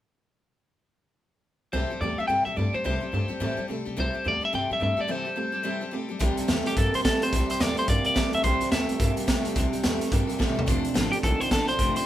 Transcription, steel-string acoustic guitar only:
1.73 C3 E3 G3 C4 G4 A4
1.90 G3 C4 G4 A4
2.01 G3 C4 G4 A4
2.18 G3 C4 G4 A4
2.28 C3 E3 G3 C4 G4 A4
2.46 G3 C4 G4 A4
2.56 G3 C4 G4 A4
2.73 G3 C4 G4 A4
2.84 C3 E3 G3 C4 G4 A4
3.00 G3 C4 G4 A4
3.12 G3 C4 G4 A4
3.28 G3 C4 G4 A4
3.40 C3 E3 G3 C4 G4 A4
3.57 G3 C4 G4 A4
3.68 G3 C4 G4 A4
3.85 G3 C4 G4 A4
3.96 C3 E3 G3 C4 G4 A4
4.13 G3 C4 G4 A4
4.24 G3 C4 G4 A4
4.41 G3 C4 G4 A4
4.53 C3 E3 G3 C4 G4 A4
4.70 G3 C4 G4 A4
4.80 G3 C4 G4 A4
4.97 G3 C4 G4 A4
5.08 C3 E3 G3 C4 G4 A4
5.25 G3 C4 G4 A4
5.36 G3 C4 G4 A4
5.52 G3 C4 G4 A4
5.63 C3 E3 G3 C4 G4 A4
5.81 G3 C4 G4 A4
5.91 G3 C4 G4 A4
6.09 G3 C4 G4 A4
6.19 C3 E3 G3 C4 G4 A4
6.37 G3 C4 G4 A4
6.48 C3 E3 G3 C4 G4 A4
6.65 G3 C4 G4 A4
6.75 G3 C4 G4 A4
6.93 G3 C4 G4 A4
7.04 C3 E3 G3 C4 G4 A4
7.21 G3 C4 G4 A4
7.32 C3 E3 G3 C4 G4 A4
7.49 G3 C4 G4 A4
7.59 C3 E3 G3 C4 G4 A4
7.76 G3 C4 G4 A4
7.86 G3 C4 G4 A4
8.03 G3 C4 G4 A4
8.14 C3 E3 G3 C4 G4 A4
8.32 G3 C4 G4 A4
8.43 C3 E3 G3 C4 G4 A4
8.60 G3 C4 G4 A4
8.71 C3 E3 G3 C4 G4 A4
8.89 G3 C4 G4 A4
9.00 G3 C4 G4 A4
9.16 G3 C4 G4 A4
9.27 C3 E3 G3 C4 G4 A4
9.44 G3 C4 G4 A4
9.55 C3 E3 G3 C4 G4 A4
9.72 G3 C4 G4 A4
9.83 C3 E3 G3 C4 G4 A4
10.00 G3 C4 G4 A4
10.10 G3 C4 G4 A4
10.27 G3 C4 G4 A4
10.38 C3 E3 G3 C4 G4 A4
10.55 G3 C4 G4 A4
10.66 F3 A3 D4 A4 C5
10.83 D4 A4 C5
10.94 F3 A3 D4 A4 C5
11.11 D4 A4 C5
11.23 A3 D4 A4 C5
11.40 D4 A4 C5
11.50 F3 A3 D4 A4 C5
11.68 D4 C5
11.79 F3 A3 D4 A4 C5
11.95 D4 A4 C5

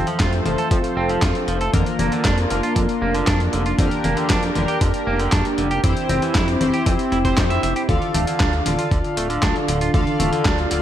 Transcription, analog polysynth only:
Already playing: A3 C4 F4 A4
0.45 A3 C4 F4 A4
1.74 A#3 D4 F4 A#4
2.50 A#3 D4 F4 A#4
3.79 A#3 D4 G4 A#4
4.56 A#3 D4 G4 A#4
5.84 C4 E4 G4 C5
6.61 C4 E4 G4 C5
7.25 C4 E4 G4 C5
7.89 F4 A4 D5 F5
8.66 F4 A4 D5 F5
9.94 F4 A4 D5 F5
10.71 F4 A4 D5 F5

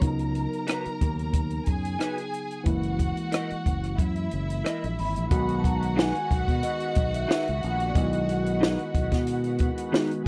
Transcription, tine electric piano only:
0.00 C#3 F#3 B3 D#4
2.64 E3 G#3 A#3 E4
5.29 D#3 G#3 B3 F#4
7.93 D#3 G#3 B3 E4
8.02 F#4
9.92 D#3 G#3 B3 F#4

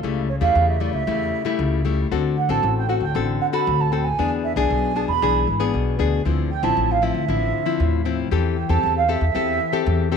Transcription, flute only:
0.29 C#5
0.41 F5
0.68 E5
0.80 D5
0.92 E5
2.38 F#5
2.50 A5
2.78 G5
2.89 F#5
3.02 G5
3.41 F#5
3.53 B5
3.80 A5
3.92 G5
4.04 G#5
4.44 E5
4.56 G#5
4.96 A5
5.08 B5
6.51 G5
6.63 A5
6.91 F5
7.03 E5
8.56 G5
8.69 A5
8.97 F5
9.09 E5

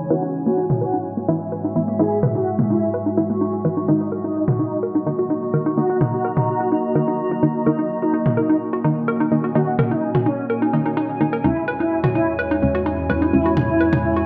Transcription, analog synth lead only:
0.10 F#4
0.46 F#4
0.81 F#4
1.99 G#4
2.35 F#4
2.70 E4
3.88 D#4
4.24 D#4
4.59 D#4
5.77 F#4
6.13 F#4
6.48 F#4
7.66 D#4
8.02 D#4
8.37 D#4
9.55 F#4
9.91 D#4
10.26 C#4
11.44 E4
11.80 E4
12.15 E4
13.33 E4
13.69 E4
14.04 E4

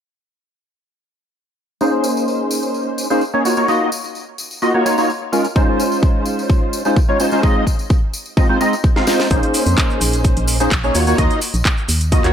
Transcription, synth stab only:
1.81 A#3 C#4 D#4 G#4 C5
3.10 A#3 C#4 D#4 G#4 C5
3.34 A#3 C#4 D#4 G#4 C#5
3.45 A#3 D#4 F4 F#4 C#5
3.57 A#3 D#4 F4 F#4 C#5
3.68 A#3 D#4 F4 F#4 D#5
4.62 A#3 D#4 F4 F#4 D#5
4.74 A#3 D#4 F4 F#4 C#5
4.85 A#3 D#4 F4 F#4 C#5
4.98 A#3 D#4 F4 F#4 C#5
5.32 G#3 C#4 D#4 F4 A#4
5.56 G#3 C#4 D#4 F4 C5
6.85 G#3 C#4 D#4 F4 C5
7.09 G#3 C#4 D#4 F4 C#5
7.20 G#3 C#4 D#4 F4 C5
7.32 G#3 C#4 D#4 F4 C5
7.43 G#3 C4 D#4 F4 D#5
8.37 G#3 C4 D#4 F4 D#5
8.49 G#3 C4 D#4 F4 C5
8.61 G#3 C4 D#4 F4 D#5
8.96 G#3 C4 D#4 F4 F5
9.07 G#3 C4 D#4 F4 C5
9.31 A#3 C#4 D#4 G#4 C5
10.60 A#3 C#4 D#4 G#4 C5
10.84 A#3 C#4 D#4 G#4 C#5
10.95 A#3 D#4 F4 F#4 C#5
11.07 A#3 D#4 F4 F#4 C#5
11.18 A#3 D#4 F4 F#4 D#5
12.12 A#3 D#4 F4 F#4 D#5
12.24 A#3 D#4 F4 F#4 C#5

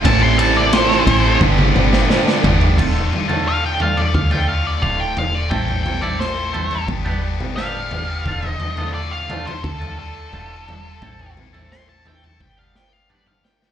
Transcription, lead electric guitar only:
0.06 A5
0.23 C6
0.39 A5
0.57 D5
0.73 C5
3.48 F5
3.66 G5
3.82 F5
3.97 D5
4.14 F5
4.32 G5
4.49 F5
4.67 D5
4.82 F5
5.00 G5
5.18 F5
5.35 D5
5.50 G5
5.66 G5
5.83 G5
6.02 D5
6.20 C5
7.56 F5
8.49 D#5
8.94 D5
9.11 F5
9.47 C5
9.64 A4
9.99 A4
11.72 C6
11.89 A5
12.08 G5
12.24 A5
12.41 G5
12.59 F5
12.76 G5
12.93 F5
13.10 D5
13.27 F5
13.44 G5

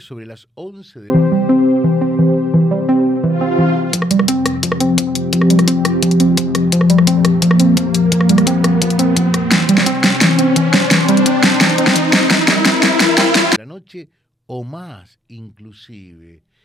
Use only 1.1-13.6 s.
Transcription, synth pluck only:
1.14 E3
1.32 G3
1.49 C4
1.84 E3
2.01 C4
2.19 E3
2.54 E3
2.71 G3
2.89 C4
3.23 E3
3.41 C4
3.58 E3
3.93 F3
4.11 G3
4.28 C4
4.63 F3
4.80 C4
4.98 F3
5.33 F3
5.50 G3
5.68 C4
6.03 F3
6.20 C4
6.37 F3
6.72 F3
6.90 G3
7.07 C4
7.42 F3
7.59 C4
7.77 F3
8.12 F3
8.29 G3
8.47 C4
8.82 F3
8.99 C4
9.17 F3
9.51 E3
9.69 G3
9.86 C4
10.21 E3
10.39 C4
10.56 E3
10.91 E3
11.08 G3
11.26 C4
11.61 E3
11.78 C4
11.96 E3
12.31 E3
12.48 G3
12.65 C4
13.00 E3
13.18 C4
13.35 E3

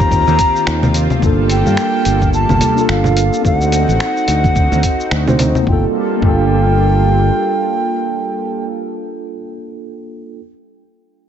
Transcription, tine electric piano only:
Already playing: A#3 C4 F4 G4
1.19 A#3 D4
1.24 F4 A4
2.74 A#3 D4
2.78 F4 A4
3.41 C4 D#4
3.45 F#4 A4
5.26 C4 D#4 F#4 C5
5.62 A#3 D4
5.69 F4 A4
6.17 A#3 D4
6.24 F4 A4

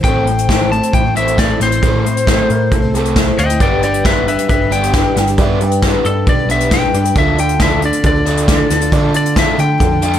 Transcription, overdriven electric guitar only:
0.04 A2 A3 C4
0.27 A2 A3
0.49 A2 A3 C4
0.71 A2 A3
0.94 A2 A3
1.15 A2 A3 C4
1.38 A2 A3
1.60 A2 A3
1.82 A2 A3 C4
2.05 A2 A3
2.27 A2 A3 C4
2.51 A2 A3
2.73 A2 A3
2.94 A2 A3 C4
3.17 A2 A3
3.38 A2 A3
3.60 G3 B3 D4
3.83 G3 D4
4.04 G3 B3 D4
4.27 G3 D4
4.49 G3 D4
4.71 G3 B3 D4
4.94 G3 D4
5.17 G3 D4
5.39 G3 B3 D4
5.62 G3 D4
5.83 G3 B3 D4
6.05 G3 D4
6.27 G3 D4
6.49 G3 B3 D4
6.72 G3 D4
6.95 G3 D4
7.17 D3 D4 F4
7.39 D3 D4
7.60 D3 D4 F4
7.83 D3 D4
8.05 D3 D4
8.26 D3 D4 F4
8.49 D3 D4
8.71 D3 D4
8.93 D3 D4 F4
9.15 D3 D4
9.37 D3 D4 F4
9.58 D3 D4
9.80 D3 D4
10.02 D3 D4 F4

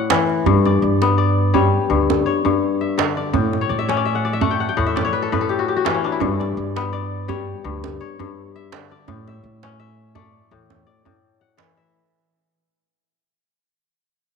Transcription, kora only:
Already playing: A2 A3 D5 F#5
0.10 E3
0.46 G2
0.66 D5
1.02 B3
1.18 D5
1.54 G3 C#5
1.90 G2
2.26 C#5
2.45 G2
2.81 E5
2.98 D3
3.17 D5
3.33 A2
3.61 C#5
3.69 D5
3.79 E5
3.89 C#4 C#5
3.97 D5
4.05 E5
4.15 F#5
4.25 D5
4.33 E5
4.41 A3 F#5
4.51 G5
4.60 F#5
4.69 G5
4.77 A2 F#5
4.87 E5
4.96 D5
5.05 C#5
5.13 B4
5.22 A4
5.32 A2 B4
5.41 A4
5.49 G4
5.59 F#4
5.68 G4
5.76 F#4
5.85 E3 E4
5.94 C#4
6.04 D4
6.12 E4
6.20 G2
6.40 D5
6.76 B3
6.93 D5
7.28 G3 C#5
7.64 G2
8.01 C#5
8.19 G2
8.56 E5
8.72 D3
8.91 D5
9.08 A2
9.28 E5
9.63 C#4
9.80 E5
10.15 A3 D5
10.52 A2
10.87 D5
11.05 A2
11.41 F#5
11.58 E3
11.77 E5

